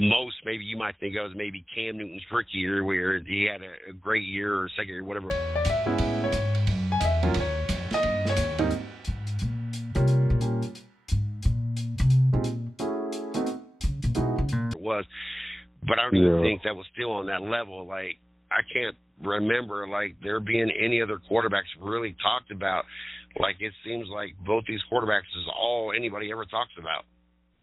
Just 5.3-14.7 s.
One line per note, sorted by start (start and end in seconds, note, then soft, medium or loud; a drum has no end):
5.30 5.64 E2 medium
5.30 5.52 C#5 medium
5.30 ride medium
5.56 5.66 D5 medium
5.65 5.98 G#2 medium
5.65 hi-hat pedal medium
5.65 ride medium
5.70 6.20 E5 medium
5.86 6.30 G#3 medium
5.86 6.30 B3 medium
5.86 6.30 C#4 medium
5.86 6.30 E4 medium
5.98 6.32 A2 medium
5.98 ride medium
6.24 6.54 C#5 medium
6.32 6.66 G#2 medium
6.32 hi-hat pedal soft
6.32 ride medium
6.55 ride soft
6.67 7.00 F#2 medium
6.67 ride medium
6.92 7.02 G#5 loud
7.00 7.34 E2 medium
7.00 7.03 D#5 medium
7.00 hi-hat pedal medium
7.00 ride medium
7.05 7.35 E5 medium
7.23 7.34 F#3 medium
7.23 7.34 A#3 medium
7.23 7.34 C#4 medium
7.23 7.34 F4 medium
7.23 ride medium
7.34 7.68 D#2 medium
7.34 ride medium
7.40 7.90 C#5 medium
7.69 7.89 F2 medium
7.69 hi-hat pedal medium
7.69 ride medium
7.91 8.24 D#5 loud
7.91 muted upright bass stroke soft
7.91 snare medium
7.91 ride soft
8.03 8.36 G2 medium
8.03 ride medium
8.25 snare medium
8.30 8.59 C#5 medium
8.36 8.70 D#2 medium
8.36 hi-hat pedal medium
8.36 ride medium
8.58 8.70 G#2 medium
8.58 8.70 G3 medium
8.58 8.70 A#3 medium
8.58 8.70 C4 medium
8.58 8.70 D#4 medium
8.58 ride medium
8.71 closed hi-hat soft
9.05 9.38 G#2 medium
9.05 closed hi-hat soft
9.27 closed hi-hat soft
9.39 9.93 A#2 medium
9.39 closed hi-hat soft
9.73 closed hi-hat soft
9.95 10.27 C3 medium
9.95 10.39 G3 medium
9.95 10.39 A#3 soft
9.95 10.39 F4 medium
9.95 10.39 G4 medium
9.95 10.39 C#5 medium
9.95 closed hi-hat soft
10.07 closed hi-hat soft
10.30 10.61 A#2 medium
10.41 10.61 G3 soft
10.41 10.61 A#3 soft
10.41 10.61 C#4 soft
10.41 10.61 F4 soft
10.41 10.61 G4 soft
10.41 closed hi-hat soft
10.62 closed hi-hat soft
10.75 closed hi-hat soft
11.08 11.42 G#2 medium
11.08 closed hi-hat soft
11.42 11.96 A#2 medium
11.42 closed hi-hat soft
11.77 closed hi-hat soft
11.98 12.31 C3 medium
11.98 closed hi-hat soft
12.10 closed hi-hat soft
12.33 12.65 A#2 medium
12.33 12.44 G#3 soft
12.33 12.44 C4 soft
12.33 12.44 D#4 soft
12.33 12.44 F4 soft
12.33 12.44 G4 soft
12.44 closed hi-hat soft
12.79 13.31 A3 soft
12.79 13.31 C#4 soft
12.79 13.31 E4 soft
12.79 13.31 F#4 soft
12.79 13.31 G#4 medium
12.79 closed hi-hat soft
13.12 closed hi-hat soft
13.34 13.46 A3 medium
13.34 13.46 B3 soft
13.34 13.46 C4 soft
13.34 13.46 D#4 soft
13.34 13.46 F#4 medium
13.34 closed hi-hat soft
13.46 closed hi-hat soft
13.81 14.03 C#3 medium
13.81 closed hi-hat soft
14.02 14.15 A#2 medium
14.02 closed hi-hat soft
14.15 14.38 B2 medium
14.15 14.35 G#3 medium
14.15 14.35 B3 soft
14.15 14.35 D#4 soft
14.15 14.35 E4 soft
14.15 14.35 F#4 medium
14.15 closed hi-hat soft
14.38 14.52 C#3 medium
14.49 14.72 A#2 medium
14.49 closed hi-hat soft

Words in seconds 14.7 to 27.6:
it was. But I don't yeah. even think that was still on that level. Like I can't remember like there being any other quarterbacks really talked about. Like it seems like both these quarterbacks is all anybody ever talks about,